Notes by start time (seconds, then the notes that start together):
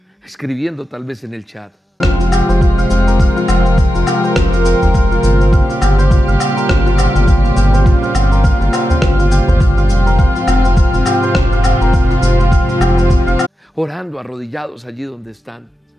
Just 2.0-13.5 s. Already playing: C3 F3 G#3 C4 F4 G4 A#4 C5
2.03 F1 F5, kick, cross-stick, shaker
2.20 F4, shaker
2.32 G4, low woodblock, shaker
2.49 F1 C5, shaker
2.61 F4, kick, shaker
2.78 F5, shaker
2.90 F1 C4, shaker
3.07 A#4, shaker
3.19 A#4 F5, kick, shaker
3.36 F4, shaker
3.48 F1 C5, low woodblock, shaker
3.66 C4, shaker
3.78 kick, shaker
3.95 F1 F4, shaker
4.07 G4, low woodblock, shaker
4.24 C5, shaker
4.36 F1, kick, cross-stick, shaker
4.53 F5, shaker
4.65 C4, shaker
4.82 F1 A#4, udu, shaker
4.94 F5, kick, shaker
5.11 F4, shaker
5.23 G1 C5, shaker
5.41 C4, shaker
5.53 A#2 C#3 G3 G4 F5, kick, shaker
5.70 F4, shaker
5.82 G1 G4, low woodblock, shaker
5.99 C5, shaker
6.11 F4, kick, shaker
6.28 G1 F5, shaker
6.40 C4, low woodblock, shaker
6.57 A#4, shaker
6.69 G1 F5, kick, cross-stick, shaker
6.86 F4, shaker
6.98 C5, low woodblock, shaker
7.15 G1 C4, shaker
7.27 F5, kick, shaker
7.44 F4, shaker
7.57 G1 G4, shaker
7.74 C5, shaker
7.85 F4, kick, shaker
8.03 F5, shaker
8.15 G1 C4, low woodblock, shaker
8.32 A#4, shaker
8.44 F5, kick, shaker
8.61 G1 F4, shaker
8.73 C5, low woodblock, shaker
8.90 C4, udu, shaker
9.02 G1 F5, kick, cross-stick, shaker
9.19 F4, shaker
9.31 G4, shaker
9.48 G1 C5, udu, shaker
9.60 F4, kick, shaker
9.77 F5, shaker
9.89 F1 C4, shaker
10.06 A#4, shaker
10.18 G#2 C3 F3 C4 F5, kick, shaker
10.36 F4, shaker
10.48 F1 F4, low woodblock, shaker
10.65 C4, shaker
10.77 F5, kick, shaker
10.94 F1 F4, shaker
11.06 G4, low woodblock, shaker
11.23 C5, shaker
11.35 F1, kick, cross-stick, shaker
11.52 F5, shaker
11.64 C4, low woodblock, shaker
11.81 F1 A#4, shaker
11.94 F5, kick, shaker
12.10 F4, shaker
12.22 F1 F4, shaker
12.40 C4, shaker
12.52 F5, kick, shaker
12.69 F4, shaker
12.80 F1 G4, low woodblock, shaker
12.98 C5, shaker
13.10 F4, kick, shaker
13.27 F1 F5, shaker
13.39 C4, low woodblock, shaker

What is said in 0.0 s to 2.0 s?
escribiendo tal vez en el chat,